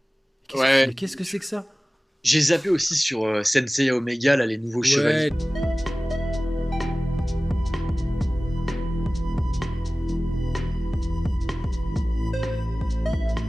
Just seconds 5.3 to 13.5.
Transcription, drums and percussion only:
5.31 kick medium
5.40 shaker medium
5.63 kick loud
5.78 shaker medium
5.86 cross-stick loud
5.86 shaker medium
6.10 shaker medium
6.33 shaker medium
6.80 cross-stick loud
6.80 shaker medium
7.19 kick medium
7.28 shaker medium
7.51 kick loud
7.66 shaker medium
7.74 cross-stick loud
7.74 shaker medium
7.89 kick loud
7.97 shaker medium
8.21 kick loud
8.21 shaker medium
8.68 cross-stick loud
8.68 shaker medium
9.06 kick medium
9.15 shaker medium
9.38 kick loud
9.53 shaker medium
9.62 cross-stick loud
9.62 shaker medium
9.85 shaker medium
10.08 shaker soft
10.55 cross-stick loud
10.55 shaker medium
10.93 kick medium
11.02 shaker medium
11.25 kick loud
11.41 shaker medium
11.49 cross-stick loud
11.49 shaker medium
11.64 kick loud
11.72 shaker medium
11.96 kick loud
11.96 shaker medium
12.43 cross-stick loud
12.43 shaker soft
12.81 kick medium
12.90 shaker medium
13.13 kick loud
13.29 shaker medium
13.37 cross-stick loud
13.37 shaker medium

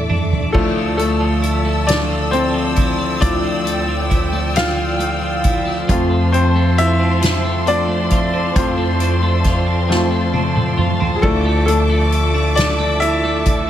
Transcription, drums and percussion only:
0.10 mid tom medium
0.32 floor tom medium
0.55 kick loud
0.55 crash medium
0.99 closed hi-hat medium
1.43 closed hi-hat soft
1.88 snare loud
1.88 closed hi-hat medium
2.33 closed hi-hat soft
2.76 kick medium
2.76 closed hi-hat medium
3.22 kick loud
3.22 closed hi-hat medium
3.67 closed hi-hat medium
4.11 kick medium
4.11 closed hi-hat soft
4.56 snare loud
4.56 closed hi-hat medium
5.00 closed hi-hat soft
5.44 kick medium
5.44 closed hi-hat medium
5.89 kick loud
5.89 closed hi-hat medium
6.34 closed hi-hat soft
6.78 closed hi-hat soft
7.22 snare loud
7.22 closed hi-hat medium
7.67 closed hi-hat soft
8.10 kick medium
8.10 closed hi-hat medium
8.56 kick loud
8.56 closed hi-hat medium
9.00 closed hi-hat medium
9.44 kick medium
9.44 snare soft
9.44 closed hi-hat soft
9.91 snare medium
10.34 high tom medium
10.56 mid tom medium
10.78 mid tom medium
11.01 floor tom medium
11.23 kick loud
11.23 crash medium
11.68 closed hi-hat medium
12.12 closed hi-hat soft
12.57 snare loud
12.57 closed hi-hat medium
13.02 closed hi-hat soft
13.46 kick medium
13.46 closed hi-hat medium

